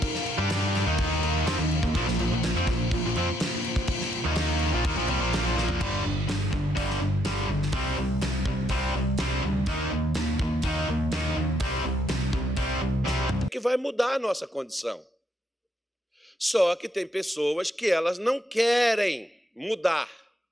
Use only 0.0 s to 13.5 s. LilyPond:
<<
  \new Staff \with { instrumentName = "Analog synth pad" } { \time 4/4 \key g \minor \tempo 4 = 124 <ees' bes' f''>8. <g d' a'>4 <ees' bes' f''>2~ <ees' bes' f''>16 | <bes f' c''>1~ | <bes f' c''>8. <ees' bes' f''>4 <bes f' c''>2~ <bes f' c''>16 | r1 |
r1 | r1 | r1 | }
  \new Staff \with { instrumentName = "Distorted electric guitar" } { \clef bass \time 4/4 \key g \minor r8. <g d' g'>4 <ees bes ees'>4~ <ees bes ees'>16 <f c'>16 <ees bes>8 <ees bes>16 | <bes, f>16 <bes, f>16 <bes, f>16 <bes, f>16 <bes, f>16 <f c'>16 <bes, f>8 <bes, f>16 <bes, f>16 <f c'>16 r4 r16 | r8. <ees bes ees'>4 <bes, f>16 <ees bes>16 <bes, f>16 <c g>16 <bes, f bes>8 <bes, f>16 <bes, f bes>8 | <g, d g>8 <g, d>8 <g, d>8 <g, d>8 <g, d g>8 <g, d>8 <g, d g>8 <g, d>8 |
<c g c'>8 <c g>8 <c g>8 <c g>8 <c g c'>8 <c g>8 <c g c'>8 <c g>8 | <ees bes ees'>8 <ees bes>8 <ees bes>8 <ees bes>8 <ees bes ees'>8 <ees bes>8 <ees bes ees'>8 <ees bes>8 | <c g c'>8 <c g>8 <c g>8 <c g>8 <c g c'>8 <c g>8 <c g c'>8 <c g>8 | }
  \new Staff \with { instrumentName = "Distorted electric guitar" } { \clef bass \time 4/4 \key g \minor r8. <g d' g'>4 <ees bes ees'>4~ <ees bes ees'>16 <f c'>16 <ees bes>8 <ees bes>16 | <bes, f>16 <bes, f>16 <bes, f>16 <bes, f>16 <bes, f>16 <f c'>16 <bes, f>8 <bes, f>16 <bes, f>16 <f c'>16 r4 r16 | r8. <ees bes ees'>4 <bes, f>16 <ees bes>16 <bes, f>16 <c g>16 <bes, f bes>8 <bes, f>16 <bes, f bes>8 | <g, d g>8 <g, d>8 <g, d>8 <g, d>8 <g, d g>8 <g, d>8 <g, d g>8 <g, d>8 |
<c g c'>8 <c g>8 <c g>8 <c g>8 <c g c'>8 <c g>8 <c g c'>8 <c g>8 | <ees bes ees'>8 <ees bes>8 <ees bes>8 <ees bes>8 <ees bes ees'>8 <ees bes>8 <ees bes ees'>8 <ees bes>8 | <c g c'>8 <c g>8 <c g>8 <c g>8 <c g c'>8 <c g>8 <c g c'>8 <c g>8 | }
  \new Staff \with { instrumentName = "Picked electric bass" } { \clef bass \time 4/4 \key g \minor r8. g,4 ees,4~ ees,16 f,16 ees,8 ees,16 | bes,,16 bes,,16 bes,,16 bes,,16 bes,,16 f,16 bes,,8 bes,,16 bes,,16 f,16 r4 r16 | r8. ees,4 bes,,16 ees,16 bes,,16 c,16 bes,,8 bes,,16 bes,,8 | g,,8 g,,8 g,,8 g,,8 g,,8 g,,8 g,,8 g,,8 |
c,8 c,8 c,8 c,8 c,8 c,8 c,8 d,8 | ees,8 ees,8 ees,8 ees,8 ees,8 ees,8 ees,8 ees,8 | c,8 c,8 c,8 c,8 c,8 c,8 c,8 c,8 | }
  \new DrumStaff \with { instrumentName = "Drums" } \drummode { \time 4/4 <cymc bd>16 sn16 cymc8 <cymc sn>8 <cymc sn>8 <cymc bd>8 cymc8 <cymc sn>8 cymc16 bd16 | <cymc bd>16 sn16 cymc8 <cymc sn>8 <cymc bd sn>8 <cymc bd>8 cymc8 <cymc sn>8 cymc16 bd16 | <cymc bd>16 sn16 cymc8 <cymc sn>8 cymc8 <cymc bd>8 cymc8 <cymc sn>8 sn16 tomfh16 | <cymc bd>4 <hho sn>8 bd8 <hho bd>16 sn8. <hho sn>8. sn16 |
<hho bd>4 <hho sn>8 bd8 <hho bd>4 <hho sn>4 | <hho bd>4 <hho sn>8 bd8 <hho bd>4 <hho sn>4 | <hho bd>4 <hho sn>8 bd8 <hho bd>4 sn8 toml16 tomfh16 | }
>>